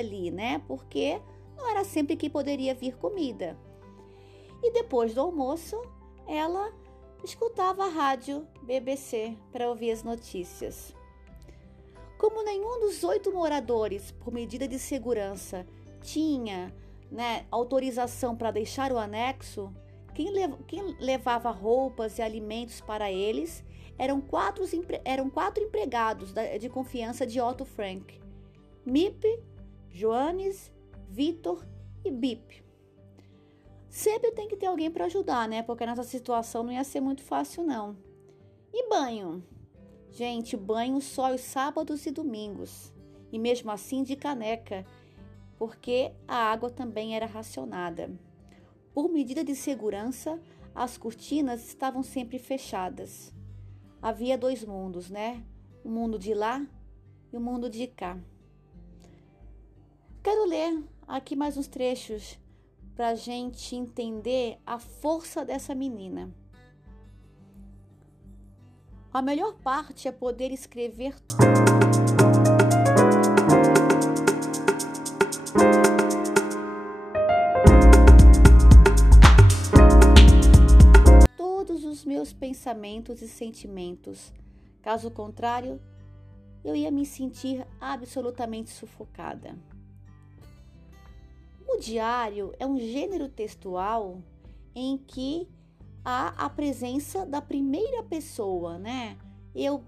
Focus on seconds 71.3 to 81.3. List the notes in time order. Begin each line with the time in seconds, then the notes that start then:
Already playing: G#3 C#4 D#4 F4 C5
71.39 A#2 G#3 C#4 D#4 F4 C5, shaker
71.55 shaker
71.67 cross-stick, shaker
71.81 cross-stick, shaker
71.93 shaker
72.07 shaker
72.18 A#2 G#3 C#4 D#4 F4 D#5, cross-stick, shaker
72.33 shaker
72.45 D#5, shaker
72.59 cross-stick, shaker
72.71 F5, shaker
72.85 C#5, shaker
72.96 G#3 D4 E4 F#4 B4, shaker
73.11 shaker
73.23 shaker
73.37 cross-stick, shaker
73.47 D#3 A#3 C#4 F4, shaker
73.51 G4 C5
73.64 shaker
73.75 cross-stick, shaker
73.90 cross-stick, shaker
74.02 shaker
74.16 shaker
74.27 cross-stick, shaker
74.42 shaker
74.54 shaker
74.68 cross-stick, shaker
74.80 shaker
74.94 shaker
75.06 shaker
75.20 cross-stick, shaker
75.32 shaker
75.46 shaker
75.55 G#3 D#4 F4, shaker
75.59 G4 C5
75.73 shaker
75.84 cross-stick, shaker
75.99 cross-stick, shaker
76.10 shaker
76.25 shaker
76.36 cross-stick, shaker
76.51 shaker
77.15 D#5
77.29 F5
77.55 C5
77.64 A#1 G#3 C4 D#4, kick, shaker
77.69 C#4 F4 C5
77.81 shaker
77.93 cross-stick, shaker
78.07 A#1, cross-stick, shaker
78.19 kick, shaker
78.34 shaker
78.45 A#1, kick, cross-stick, shaker
78.60 shaker
78.71 G#1, kick, shaker
78.86 cross-stick, shaker
78.97 shaker
79.12 G#1, shaker
79.24 kick, clap, shaker
79.38 cross-stick, mid tom, shaker
79.50 open hi-hat, shaker
79.64 shaker
79.73 A#1 G#3 C#4 D#4, kick, shaker
79.77 F4 D#5
79.90 shaker
80.02 cross-stick, shaker
80.16 A#1, cross-stick, snare, shaker
80.28 kick, shaker
80.42 shaker
80.54 A#1, kick, shaker
80.68 shaker
80.80 kick, shaker
80.94 cross-stick, shaker
81.05 A#1 G#3 C#4 D#4 F4 C5, shaker
81.21 shaker